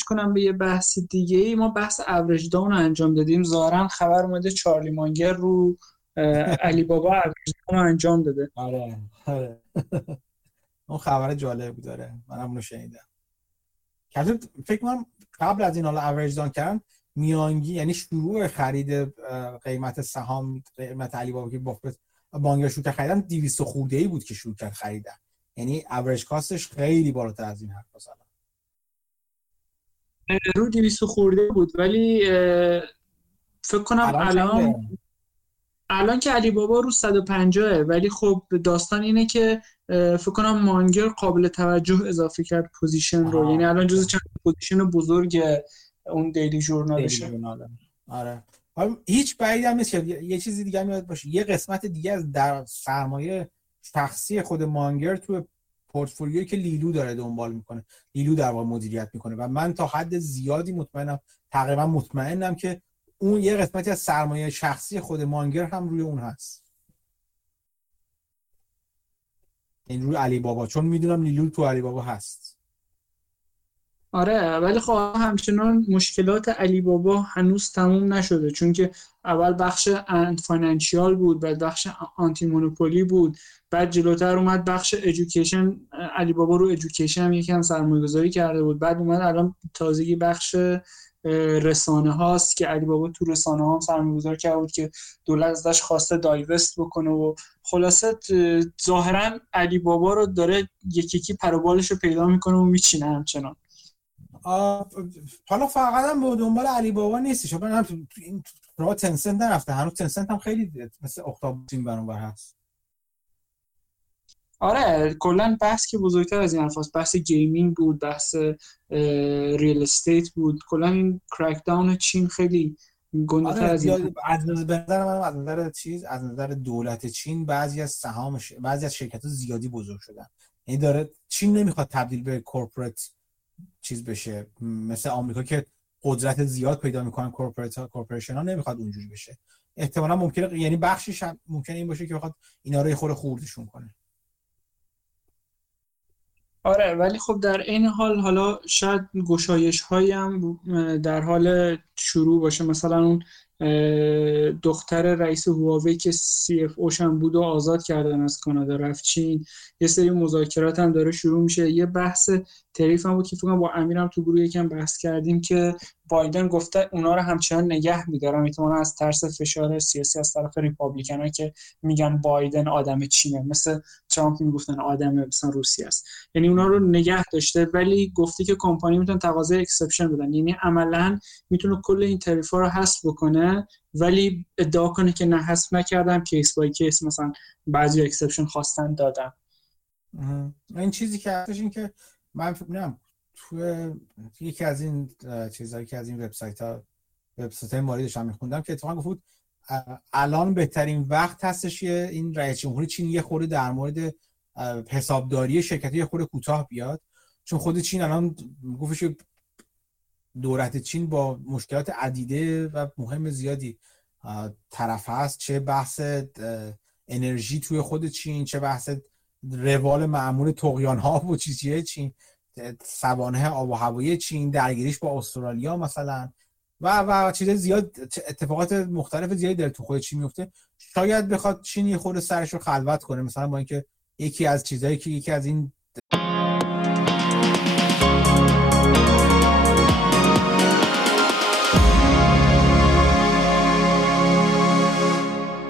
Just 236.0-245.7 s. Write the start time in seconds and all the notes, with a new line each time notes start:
236.13 C#3 F3 G#3 C#4 F4, kick, riser
236.37 closed hi-hat
236.49 closed hi-hat
236.61 kick
236.84 closed hi-hat
236.96 closed hi-hat
237.06 F3 A#3 C#4 F4, kick, snare, closed hi-hat
237.19 snare, closed hi-hat
237.31 closed hi-hat
237.43 snare, closed hi-hat
237.54 kick, snare, closed hi-hat
237.66 snare
237.78 snare, closed hi-hat
237.90 snare, closed hi-hat
238.00 C#2 F3 G#3 C#4 F4 G#4 C#5 G#5 C#6, snare, closed hi-hat, riser
238.25 C#2 F3 G#3 C#4 G#4 C#5 C#6, open hi-hat
238.37 closed hi-hat
238.48 snare, closed hi-hat
238.72 C#2 F3 G#3 C#4 G#4 C#5 C#6, open hi-hat
238.83 closed hi-hat
238.94 C#2 F3 A#3 C#4 F4 A#4 D#5 A#5 D#6, snare, closed hi-hat
239.07 C#2 F3 A#3 C#4 A#4 C#5 C#6, closed hi-hat
239.18 open hi-hat
239.30 C#2 F3 A#3 C#4 A#4 C#5 C#6, closed hi-hat
239.42 snare, closed hi-hat
239.65 open hi-hat
239.77 C#2 F3 A#3 C#4 A#4 C#5 C#6, closed hi-hat
239.88 C#3 F#3 A#3 D#4 F#4 D#5 A#5, kick, snare, closed hi-hat
240.12 C#2 F#3 A#3 D#4 A#4 D#5 D#6, snare, open hi-hat
240.24 closed hi-hat
240.36 kick, snare, closed hi-hat
240.59 C#2 F#3 A#3 D#4 A#4 F#5 F#6, snare, open hi-hat
240.71 closed hi-hat
240.82 C#2 C#3 G#3 C4 D#4 G#4 D#5 F5 C6 F6, kick, snare, closed hi-hat
240.94 snare, closed hi-hat
241.06 snare, open hi-hat
241.18 C#2 G#3 C4 D#4 C5 F5 F6, snare, closed hi-hat
241.29 C#2 G#3 C4 D#4 C5 D#5 D#6, kick, snare, closed hi-hat
241.41 snare
241.53 snare, open hi-hat
241.65 snare, closed hi-hat
241.75 C#2 C#3 F3 G#3 C#4 F4 G#4 C#5 C#6, kick, crash, impact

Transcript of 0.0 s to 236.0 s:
کنم به یه بحث دیگه ای ما بحث average down رو انجام دادیم. ظاهرا خبر اومده چارلی مانگر رو علی بابا average down انجام داده. آره آره. اون خبر جالب بود داره منم اونو شنیدم. فکر کنم قبل از این حالا average down کردن میانگین یعنی شروع خرید قیمت سهام قیمت علی بابا که بافت مانگر شروع خریدن 200 خورده ای بود که شروع کرد خریدن. یعنی average cost ش خیلی بالاتر از این حرف مثلا رو 200 خورده بود ولی فکر کنم الان الان, که علی بابا رو 150 ولی خب داستان اینه که فکر کنم مانگر قابل توجه اضافه کرد position رو. یعنی الان جز چند position بزرگ اون دیلی ژورنالشه آره. هیچ بعید هم نیست یه چیزی دیگه میاد باشه. یه قسمت دیگه از در سرمایه شخصی خود مانگر تو پورتفولیویی که لیلو داره دنبال می‌کنه. لیلو در واقع مدیریت می‌کنه و من تا حد زیادی مطمئنم تقریبا مطمئنم که اون یه قسمتی از سرمایه شخصی خود مانگر هم روی اون هست. این روی علی بابا چون می‌دونم لیلو تو علی بابا هست. آره ولی خب همچنان مشکلات علی بابا هنوز تموم نشده چون که اول بخش financial بود بعد بخش anti monopoly بود بعد جلوتر اومد بخش education علی بابا رو education هم یکم سرمایه گذاری کرده بود بعد اومد الان تازگی بخش رسانه هاست که علی بابا تو رسانه ها هم سرمایه گذار کرده بود که دولت ازش خواسته دایوست بکنه و خلاصه ظاهرا علی بابا رو داره یکی یکی پروبالش رو پیدا می‌کنه و میچینه همچنان. حالا فقط هم به دنبال علی بابا نیستش. هم تو این راه تنسنت نرفته. هنوز تنسنت هم خیلی مثل اختابوسین برانور هست. آره کلا بحث که بزرگتر از این حرف بحث گیمینگ بود بحث real estate بود. کلا این crackdown چین خیلی گنده آره از این از نظر من از نظر چیز از نظر دولت چین بعضی از سهام بعضی از شرکت ها زیادی بزرگ شدن. این داره چین نمی‌خواد تبدیل به corporate چیز بشه. مثل آمریکا که قدرت زیاد پیدا می‌کنن corporate corporation ها نمی‌خواد اونجوری بشه. احتمالا ممکنه یعنی بخشش هم ممکنه این باشه که بخواد اینا رو خور خوردشون کنه. آره ولی خب در این حال حالا شاید گشایش هایی هم در حال شروع باشه. مثلا اون دختر رئیس هواوی که CFO شون بود و آزاد کردن از کانادا رفت چین. یه سری مذاکرات هم داره شروع میشه. یه بحث tariff هم بود که فکر با امیرم تو گروه یکم بحث کردیم که بایدن گفته اونا رو همچنان نگه میدارم احتمالا از ترس فشار سیاسی از طرف Republican که میگن بایدن آدم چینه. مثل ترامپ می‌گفتن آدم مثلا روسی است. یعنی اونا رو نگه داشته ولی گفته که کمپانی می‌تونه تقاضای exception بدن. یعنی عملا می‌تونه کل این tariff رو حذف بکنه ولی ادعا کنه که نه حذف نکردم. case by case مثلا بعضی exception خواستن دادم. این چیزی که هستش این که من فکر تو یکی از این چیزهایی که از این وبسایت ها وبسایت های موردش هم میخوندم که اتفاقا گفت الان بهترین وقت هستش که این رئیس جمهوری چین یه خورده در مورد حسابداری شرکت یه خورده کوتاه بیاد. چون خود چین الان گفتش دولت چین با مشکلات عدیده و مهم زیادی طرف هست. چه بحث انرژی توی خود چین چه بحث روال معمول تقیان ها و چیزیه چین. سوانه آب و هوایی چین درگیریش با استرالیا مثلا. و و چیز زیاد اتفاقات مختلف زیادی در تو خود چین میفته. شاید بخواد چین یه خورده سرش رو خلوت کنه مثلا با اینکه یکی از چیزهایی که یکی از این